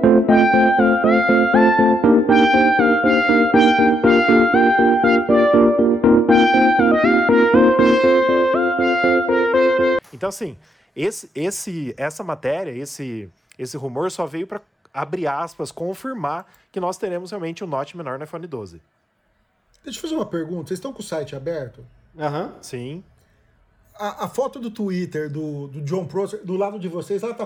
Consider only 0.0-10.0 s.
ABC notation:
X:1
M:4/4
L:1/16
Q:1/4=120
K:Fmix
V:1 name="Analog synth lead"
z2 g4 f2 f4 a3 z | z2 g4 f2 f4 g3 z | f4 g4 f2 d4 z2 | z2 g4 f e f2 B2 c2 c2- |
c4 f2 f4 B2 c2 c2 |]
V:2 name="Tine electric piano"
[A,CFAc]2 [A,CFAe]2 [A,CFAc]2 [A,CFAc]2 [A,CFAc]2 [A,CFAc]2 [A,CFAc]2 [A,CFAc]2 | [B,DEGB]2 [B,DEGB]2 [B,DEGc]2 [B,DEGB]2 [B,DEGc]2 [B,DEGB]2 [B,DEGB]2 [B,DEGB]2 | [B,DFGB]2 [B,DFGA]2 [B,DFGB]2 [B,DFGB]2 [B,DFGB]2 [B,DFGB]2 [B,DFGB]2 [B,DFGB]2 | [B,CEFB]2 [B,CEFB]2 [B,CEFc]2 [B,CEFB]2 [B,CEFG]2 [B,CEFB]2 [B,CEFB]2 [B,CEFB]2 |
[CFAc]2 [CFAd]2 [CFAc]2 [CFAc]2 [CFAc]2 [CFAc]2 [CFAc]2 [CFAc]2 |]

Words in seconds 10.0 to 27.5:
Então, assim, esse, esse, essa matéria, esse, esse rumor só veio para abre aspas, confirmar que nós teremos realmente um Note menor no iPhone 12. Deixa eu fazer uma pergunta. Vocês estão com o site aberto? Aham. Uhum. Sim. A, a, foto do Twitter do, do John Prosser, do lado de vocês, ela tá